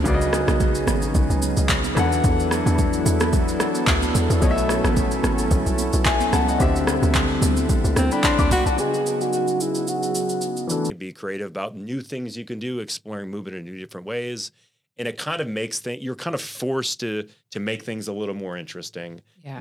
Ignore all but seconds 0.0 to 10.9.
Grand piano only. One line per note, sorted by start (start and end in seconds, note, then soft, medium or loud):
0.04 1.92 C#3 medium
0.04 1.93 B3 medium
0.04 1.93 F#4 medium
0.04 0.14 D5 medium
0.14 1.97 D#5 medium
1.95 4.10 E3 medium
1.95 4.11 D4 medium
1.95 4.11 A4 medium
1.99 4.12 F#5 medium
4.40 6.02 B2 medium
4.40 6.02 A3 medium
4.40 6.03 C#5 medium
4.40 4.50 D#5 medium
4.51 6.05 E5 medium
6.06 6.32 E5 medium
6.06 6.32 G#5 medium
6.33 6.47 F#5 medium
6.33 6.47 A5 medium
6.48 6.74 D#5 medium
6.48 6.74 F#5 medium
6.58 8.73 D3 medium
6.58 8.74 C4 medium
6.58 8.75 G4 medium
6.58 8.75 E5 medium
8.12 8.24 G5 medium
8.12 8.23 B5 medium
8.24 8.39 A5 medium
8.24 8.38 C6 medium
8.39 8.49 B5 medium
8.39 8.51 D6 medium
8.51 8.66 G5 medium
8.51 8.65 B5 medium
8.66 8.92 F#5 medium
8.66 8.92 A5 medium
8.76 10.65 C#3 medium
8.76 10.65 B3 medium
8.76 10.66 F#4 medium
8.80 10.67 D#5 medium
10.67 10.90 E3 medium
10.67 10.90 D4 medium
10.67 10.90 F#4 medium
10.67 10.90 A4 medium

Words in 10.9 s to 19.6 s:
and be creative about new things you can do, exploring movement in new different ways. And it kind of makes things you're kind of forced to to make things a little more interesting yeah.